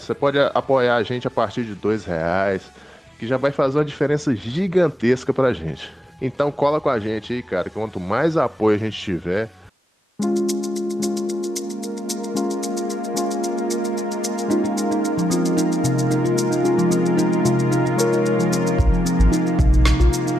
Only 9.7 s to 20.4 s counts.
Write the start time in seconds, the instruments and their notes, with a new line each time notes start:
10.19 synth keys G#3 C#4, synth drone G#3 A#3 F4 A#4, shaker
10.23 synth keys F4
10.36 shaker
10.49 shaker
10.63 shaker
10.76 shaker
10.90 shaker
11.00 synth keys G#3 C#4, shaker
11.04 synth keys F4
11.17 shaker
11.29 shaker
11.43 shaker
11.56 shaker
11.70 shaker
11.83 shaker
11.97 shaker
12.10 shaker
12.24 shaker
12.35 synth keys G#3 C#4 F4, shaker
12.50 shaker
12.63 shaker
12.77 shaker
12.90 shaker
13.04 shaker
13.14 synth keys G#3 C#4 F4, shaker
13.31 shaker
13.44 shaker
13.58 shaker
13.71 shaker
13.85 shaker
13.98 shaker
14.11 shaker
14.24 shaker
14.38 shaker
14.48 synth keys G#3 C#4, steel tongue drum D#4, shaker
14.52 synth keys F4
14.64 steel tongue drum F4, shaker
14.78 shaker
14.91 steel tongue drum D#4, shaker
15.05 shaker
15.17 steel tongue drum F3, shaker
15.28 synth keys G#3 F4, steel tongue drum C4, shaker
15.45 shaker
15.57 steel tongue drum D#4, shaker
15.72 shaker
15.84 steel tongue drum C3, shaker
15.99 shaker
16.10 steel tongue drum D#4, shaker
16.24 steel tongue drum F4, shaker
16.38 shaker
16.51 steel tongue drum D#4, shaker
16.63 synth keys G#3 C#4 F4, shaker
16.78 steel tongue drum F3, shaker
16.91 steel tongue drum C4, shaker
17.06 shaker
17.17 steel tongue drum D#4, shaker
17.33 shaker
17.43 steel tongue drum C3, synth keys G#3 F4, shaker
17.59 shaker
17.71 steel tongue drum D#4, shaker
17.85 steel tongue drum F4, shaker
17.96 synth keys G#3 C#5, shaker
18.00 synth keys A#4
18.12 steel tongue drum D#4, shaker
18.26 shaker
18.39 steel tongue drum F3, shaker
18.51 steel tongue drum C4, shaker
18.67 shaker
18.78 sub bass A#1, synth drone F3 G#3 A#3 F4, kick, shaker
18.92 steel tongue drum F3, shaker
19.05 steel tongue drum C4, shaker
19.19 sub bass G#1, shaker
19.32 steel tongue drum D#4, shaker
19.47 shaker
19.59 sub bass A#1, steel tongue drum C3, kick, shaker
19.73 shaker
19.85 steel tongue drum D#4, snare, shaker
20.00 sub bass A#1, steel tongue drum F4, shaker
20.13 shaker
20.27 steel tongue drum D#4, shaker